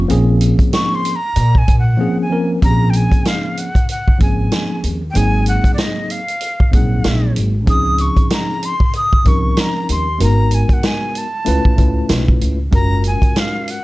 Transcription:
0.08 A#1 F3 A#3 C4 C#4 G#4, closed hi-hat
0.41 closed hi-hat
0.59 kick, closed hi-hat
0.73 C#6, snare, closed hi-hat
0.95 C6
1.05 closed hi-hat
1.16 A#5
1.36 A#2, closed hi-hat
1.55 G#5, kick
1.68 A#2, kick, closed hi-hat
1.79 F#5
1.97 F3 A#3 C4 C#4 G#4
2.22 G#5
2.29 F3 A#3 C4 C#4 A#4
2.61 A#1 F3 A#3 C4 C#4 G4 A#5, kick, closed hi-hat
2.71 G#4
2.90 G5, closed hi-hat
2.96 G#5
3.12 kick, closed hi-hat
3.25 F5, snare, closed hi-hat
3.57 F#5, closed hi-hat
3.75 kick, closed hi-hat
3.89 F#5, closed hi-hat
4.08 muted upright bass stroke, kick
4.19 G#1 F3 A#3 C4 C#4 G#4 G#5, kick, closed hi-hat
4.52 snare, closed hi-hat
4.84 D#2, closed hi-hat
5.11 F#3 A#3 G5
5.15 G#1 C4 D#4 G#4 G#5, closed hi-hat
5.46 F#5, closed hi-hat
5.64 kick, closed hi-hat
5.74 D5, closed hi-hat
5.78 D#5, snare
6.10 F5, closed hi-hat
6.28 closed hi-hat
6.41 closed hi-hat
6.60 muted upright bass stroke, kick
6.71 A#1 F#3 A#3 C4 D#4 G#4 F#5, kick, closed hi-hat
7.04 A#1, snare, closed hi-hat
7.36 G#1, closed hi-hat
7.66 C#2 F3 C4 C#4 D#4 G#4 D#6, kick, closed hi-hat
7.98 C#6, closed hi-hat
8.17 kick, closed hi-hat
8.30 A#5, snare, closed hi-hat
8.63 C6, closed hi-hat
8.80 kick
8.93 D#6, closed hi-hat
9.13 muted upright bass stroke, kick
9.24 C2 F3 C4 C#4 D#4 A#4 C#6, kick, closed hi-hat
9.57 A#5, snare, closed hi-hat
9.89 D#2 C6, closed hi-hat
10.18 G#1 G#3 B3 D#4 F#4 A#4, closed hi-hat
10.23 A#5
10.51 G#5, closed hi-hat
10.69 kick, closed hi-hat
10.73 F#5
10.83 G#5, snare, closed hi-hat
11.15 A5, closed hi-hat
11.45 C#2 A3 C#4 E4 F4 B4, closed hi-hat
11.65 muted upright bass stroke, kick
11.76 C#2 A3 C#4 E4 F4 B4, kick, closed hi-hat
12.09 B1, snare, closed hi-hat
12.28 kick
12.41 C#2, closed hi-hat
12.71 F#1 G#3 C#4 F4 F#4 A#4 A#5, kick, closed hi-hat
13.04 G#5, closed hi-hat
13.22 kick, closed hi-hat
13.36 F5, snare, closed hi-hat
13.68 F#5, closed hi-hat

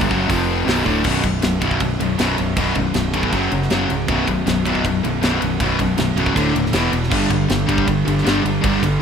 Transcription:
0.01 G1 G2 D3, kick
0.07 F#1 F#2 C#3 F#3, kick
0.27 F1 F2 C3 F3, kick, open hi-hat
0.65 B0 B1 F#2 B2, snare, open hi-hat
0.85 D1 D2 A2 D3, kick
1.04 B0 B1 F#2 B2, kick, crash
1.23 B0 B1 F#2, kick, ride
1.42 B0 B1 F#2, snare, ride
1.60 B0 B1 F#2 B2, kick, ride
1.71 kick
1.80 B0 B1 F#2, kick, ride
1.99 B0 B1 F#2 B2, ride
2.18 B0 B1 F#2 B2, snare, ride
2.24 B2
2.37 B0 B1 F#2, ride
2.56 B0 B1 F#2 B2, kick, ride
2.75 B0 B1 F#2, kick, ride
2.94 B0 B1 F#2, snare, ride
3.14 B0 B1 F#2 B2, kick, ride
3.23 kick
3.32 F#1 F#2 C#3 F#3, kick, ride
3.37 F#3
3.51 F#1 F#2 C#3, ride
3.62 snare
3.70 F#1 F#2 C#3 F#3, snare, ride
3.90 C#1 F#2 C#3, ride
4.08 B0 B1 F#2 B2, kick, ride
4.27 B0 B1 F#2, kick, ride
4.46 B0 B1 F#2, snare, ride
4.65 B0 B1 F#2 B2, kick, ride
4.75 kick
4.84 B0 B1 F#2, kick, ride
5.03 B0 B1 F#2 B2, ride
5.08 B1
5.21 B0 B1 F#2 B2, snare, ride
5.40 B0 B1 F#2, ride
5.60 B0 B1 F#2 B2, kick, ride
5.79 B0 B1 F#2, kick, ride
5.97 B0 B1 F#2, snare, ride
6.16 C#1 B1 F#2 B2, ride
6.26 kick
6.36 D1 D2 A2 D3, kick, ride
6.40 D3
6.54 D#1 D2 A2, ride
6.66 snare
6.73 E1 E2 B2 E3, snare, ride
6.91 E1 E2 B2, ride
7.04 snare
7.10 G1 G2 D3 G3, kick, crash
7.16 G3
7.29 G1 G2 D3, kick, ride
7.48 G1 G2 D3, snare, ride
7.67 G1 G2 D3 G3, kick, ride
7.78 kick
7.85 G1 G2 D3, kick, ride
8.05 G1 G2 D3 G3, ride
8.10 G2
8.18 snare
8.23 G1 G2 D3 G3, ride
8.27 D3 G3, snare
8.43 G1 G2 D3, ride
8.61 G1 G2 D3 G3, kick, ride
8.67 D3 G3
8.80 G1 G2 D3, kick, ride

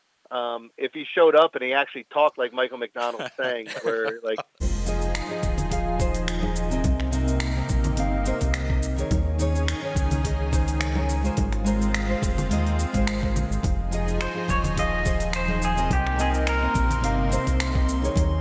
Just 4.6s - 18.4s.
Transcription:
Already playing: F3 D#4 G#4
4.60 F1
4.85 F3 F4 G#4 D#5, shaker
5.02 shaker
5.15 finger snap, open hi-hat, shaker
5.28 F3 F4 G#4 D#5
5.43 D#1, kick, high conga, shaker
5.58 open hi-hat, low conga, shaker
5.69 F3 F4 G#4 F5, kick, open hi-hat, shaker
5.98 F3 F4 G#4 C5, kick, shaker
6.15 open hi-hat, shaker
6.28 finger snap, open hi-hat, shaker
6.41 F3 F4 G#4 D#5, high conga
6.56 shaker
6.70 C3 C4 A#4 D#5, shaker
6.84 C2 C3 A#3 D#4, kick, open hi-hat, high conga, shaker
7.00 finger snap
7.11 C3 C4 A#4 D#5, shaker
7.28 shaker
7.40 finger snap, open hi-hat, shaker
7.55 C3 C4 A#4 D#5
7.69 A#1, kick, high conga, shaker
7.84 open hi-hat, low conga, shaker
7.96 G1 C3 C4 A#4 F5, open hi-hat, shaker
8.24 C3 C4 A#4 C5, shaker
8.41 C2, kick, open hi-hat, shaker
8.54 finger snap, open hi-hat, shaker
8.68 C3 C4 A#4 D#5, kick
8.83 shaker
8.96 D#3 D#4 G#4 C#5, shaker
9.11 D#2 D#3 C#4 G#4, kick, open hi-hat, high conga, shaker
9.38 D#3 D#4 G#4 C#5, shaker
9.56 shaker
9.68 finger snap, open hi-hat, shaker
9.82 D#3 D#4 G#4 C#5
9.94 C#2, kick, high conga, shaker
10.11 open hi-hat, low conga, shaker
10.23 D#3 D#4 G#4 D#5, kick, open hi-hat, shaker
10.51 D#3 D#4 G#4 C5, kick, shaker
10.68 open hi-hat, shaker
10.81 finger snap, open hi-hat, shaker
10.95 D#3 D#4 G#4 C#5, high conga
11.09 shaker
11.23 G#3 F4 A#4 C5, shaker
11.37 G#1 G#3 C4 F4, kick, open hi-hat, high conga, shaker
11.53 finger snap, open hi-hat
11.64 G#3 F4 A#4 C5, shaker
11.82 shaker
11.94 finger snap, open hi-hat, shaker
12.07 G#3 F4 A#4 C5
12.22 F1, kick, high conga, shaker
12.38 open hi-hat, low conga, shaker
12.49 D#2 G#3 F4 A#4 D#5, open hi-hat, shaker
12.67 open hi-hat
12.79 shaker
12.93 G#1 G#3 F4 A#4 C5, kick, open hi-hat, shaker
13.07 finger snap, open hi-hat, shaker
13.21 G#3 F4 A#4 C5, kick
13.36 A#1, low conga, shaker
13.50 G#1, shaker
13.63 F1 F3 D#4 G#4 C6, kick, open hi-hat, high conga, shaker
13.91 F3 F4 G#4 D#5, shaker
14.08 shaker
14.21 C5, finger snap, open hi-hat, shaker
14.34 F3 F4 G#4 D#5
14.48 D#1 C#5, kick, high conga, shaker
14.64 open hi-hat, low conga, shaker
14.76 F3 F4 G#4 D#5 F5, kick, open hi-hat, shaker
15.04 F3 F4 G#4 C5, kick, shaker
15.20 open hi-hat, shaker
15.33 C5, finger snap, open hi-hat, shaker
15.47 F3 F4 G#4 D#5, high conga
15.62 G#4, shaker
15.76 C3 C4 A#4 D#5, shaker
15.90 C2 C3 A#3 G4, kick, open hi-hat, high conga, shaker
16.07 finger snap
16.16 C3 C4 A#4 D#5, shaker
16.21 G#4
16.34 shaker
16.47 A#4, finger snap, open hi-hat, shaker
16.61 C3 C4 A#4 D#5
16.74 A#1, kick, high conga, shaker
16.89 open hi-hat, low conga, shaker
17.01 G1 C3 C4 A#4 F5, open hi-hat, shaker
17.29 C3 C4 A#4 C5, shaker
17.47 C2, kick, open hi-hat, shaker
17.60 finger snap, open hi-hat, shaker
17.74 C3 C4 A#4 D#5, kick
17.89 shaker
18.02 D#3 D#4 G#4 C#5, shaker
18.16 D#2 D#3 C#4 G#4, kick, open hi-hat, high conga, shaker

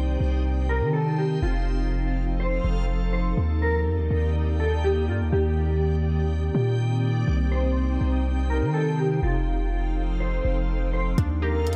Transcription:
Already playing: C2 C3 C4 D#4 G4 C5 G5
0.20 C2
0.69 A#4
0.81 D#3
0.93 A4
1.18 G4
1.42 F1 F3 D#4 F4 A4 F5
2.40 C5
2.64 F1
3.13 C5
3.37 D#2 D#3 A#3 G4 D5 G5
3.62 A#4
3.86 F2
3.98 D#2
4.11 D#2
4.60 A4
4.84 G4
5.08 G2 F4
5.20 D#2
5.32 D#2 C4 G4
6.55 A#2
7.28 C2 C3 D#4 C5 G5
7.52 C5
8.01 C2
8.50 A#4
8.62 D#3
8.74 A4
8.99 G4
9.23 F1 F3 F4 A4 F5
10.20 C5
10.45 F1
10.93 C5
11.18 D#2 D#3 A#3 D4 G4 D5 G5, kick, closed hi-hat
11.42 G4 A#4
11.67 F2, closed hi-hat

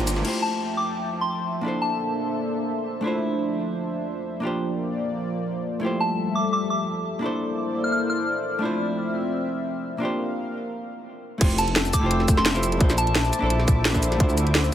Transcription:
Already playing: A#3 D4 F4 G4 C5 A#5 D6
0.00 G1
0.07 closed hi-hat, ride, shaker
0.16 snare
0.22 F3 A3 E4 F4 E5 G5 A5, crash
0.26 G4 C5
0.42 A5
0.77 D6
1.21 C6
1.61 A#3 D4 E4 A4 C5
1.66 A4 C5
1.82 A5
3.01 F3 A3 D4 E4
3.06 F4 C5
4.40 A#3 D4 F4 D5
4.45 G4 C5
5.80 G3 A3 E4 F4 A4 E5
5.85 G4 C5
6.00 A5
6.35 D6
6.53 D6
6.70 D6
7.19 A#3 D4 E4 A4 C5 D5
7.24 A4 C5
7.84 F6
7.92 F6
8.10 F6
8.59 F3 A3 C4 D4 E4 E5
8.64 F4 C5
9.98 A#3 D4 F4 A#4 F5
10.03 G4 C5
11.38 F1 A3 E4 F4 A4 G5 E6, kick, closed hi-hat, crash
11.43 G4 C5
11.50 shaker
11.58 A5, closed hi-hat, shaker
11.68 F1, closed hi-hat
11.76 snare, closed hi-hat
11.85 shaker
11.93 D6, kick, closed hi-hat, shaker
11.99 F1 A3 E4 F4
12.04 G4 C5
12.11 closed hi-hat
12.20 snare
12.28 F1, kick, closed hi-hat, shaker
12.37 C6, snare
12.46 snare, closed hi-hat
12.53 F1 A3 E4 F4 G4 C5, shaker
12.63 closed hi-hat, shaker
12.72 closed hi-hat
12.77 A#1 A#3 D4 E4 C5 E5 A5 D6, kick, closed hi-hat
12.82 A4 C5
12.90 snare, shaker
12.98 A5, closed hi-hat, shaker
13.07 A#1, closed hi-hat
13.15 snare, closed hi-hat
13.25 shaker
13.33 closed hi-hat, shaker
13.39 A#1 A#3 D4 E4
13.44 A4 C5
13.50 closed hi-hat
13.60 snare
13.68 A#1, kick, closed hi-hat, shaker
13.85 snare, closed hi-hat
13.93 A#1 A#3 D4 E4 A4 C5, kick, shaker
14.03 closed hi-hat, shaker
14.12 snare, closed hi-hat
14.17 D2 A3 D4 E4 D6, kick, closed hi-hat
14.22 F4 C5
14.29 shaker
14.38 closed hi-hat, shaker
14.47 D2, closed hi-hat
14.55 snare, closed hi-hat
14.64 shaker

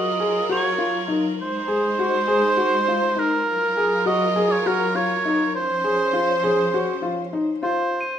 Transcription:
Already playing: F#3 F4 A#4 D#5
0.20 G#4
0.49 F#4 C#5 F7
0.57 G#7
0.78 F4
1.08 D#4
1.38 G#3 D#4 C5
1.68 G#4
1.99 F#4
2.28 G#4
2.57 F#4
2.88 F4
3.16 D#4 A#4
3.46 F#3 F4 A#4
3.77 G#4
4.06 F#4 D#5
4.36 G#4
4.51 C#5
4.66 F#4 A#4
4.95 F4 C#5
5.25 D#4
5.56 F3 C#4 C5
5.84 G#4
6.13 F4
6.44 G#4
6.74 F#4
7.02 F4
7.33 D#4
7.63 F4 C5
8.01 D#7

